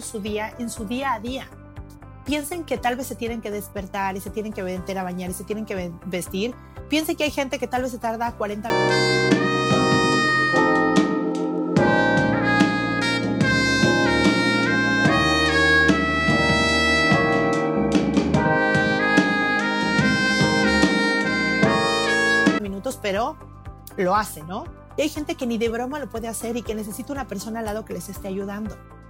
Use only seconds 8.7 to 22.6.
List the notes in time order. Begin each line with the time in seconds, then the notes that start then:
Already playing: C2 C3 A#3 C4 D#4 F#4 A#4 D5
8.89 C5, closed hi-hat
9.31 D#5, snare, closed hi-hat
9.70 C2 C3 C4 D#4 F#4, kick, closed hi-hat
9.75 A#4
9.92 kick, closed hi-hat
10.12 F1 F3 A4, closed hi-hat
10.53 A1 F3 C4 D#4 G4, closed hi-hat
10.57 A4
10.75 closed hi-hat
10.96 snare, closed hi-hat
11.35 closed hi-hat
11.76 A#1 A#2 F3 G#3 A#3 C#4 D#4 G4, kick, closed hi-hat
11.81 B4
11.87 C5
12.17 kick, closed hi-hat
12.34 A#4
12.41 G#4
12.60 snare, closed hi-hat
13.01 C2 A#4, closed hi-hat
13.23 C2, closed hi-hat
13.41 C#2 C5, kick, closed hi-hat
13.81 A#2 F3 G#3 C#4 D#4, kick, closed hi-hat
13.86 C5
14.04 D#2 A#4, closed hi-hat
14.24 snare, closed hi-hat
14.63 A#1 C5, closed hi-hat
15.04 D#2 D#3 A#3 E4 G4 G5, kick, closed hi-hat
15.09 C#5 D#5
15.46 C#5, closed hi-hat
15.69 closed hi-hat
15.88 E5, snare, closed hi-hat
16.28 D#2 D#3 A#3 E4 G4, kick, closed hi-hat
16.32 D5
16.39 D#4
16.49 kick
16.69 closed hi-hat
17.10 A#1 D#3 A#3 E4 G4, kick, closed hi-hat
17.14 C#5
17.32 snare, closed hi-hat
17.53 closed hi-hat
17.76 C#2
17.92 C#2, snare, closed hi-hat
18.14 D#2, snare, closed hi-hat
18.33 G#1 G#3 C4 D#4 G4 A#4 G5, kick, closed hi-hat
18.38 B4
18.45 C5
18.75 kick, closed hi-hat
19.00 G#4
19.17 snare, closed hi-hat
19.59 A#1 A#4, closed hi-hat
19.81 A#1, closed hi-hat
19.98 C2 C5, kick, closed hi-hat
20.39 G#3 D#4 G4 A#4, kick, closed hi-hat
20.44 C5
20.62 D2 A#4, closed hi-hat
20.82 snare, closed hi-hat
21.21 A#1 C5, closed hi-hat
21.62 A1 A3 E4 G4 A#4, kick, closed hi-hat
21.66 C#5 D#5
22.04 C#5, closed hi-hat
22.46 E5, snare, closed hi-hat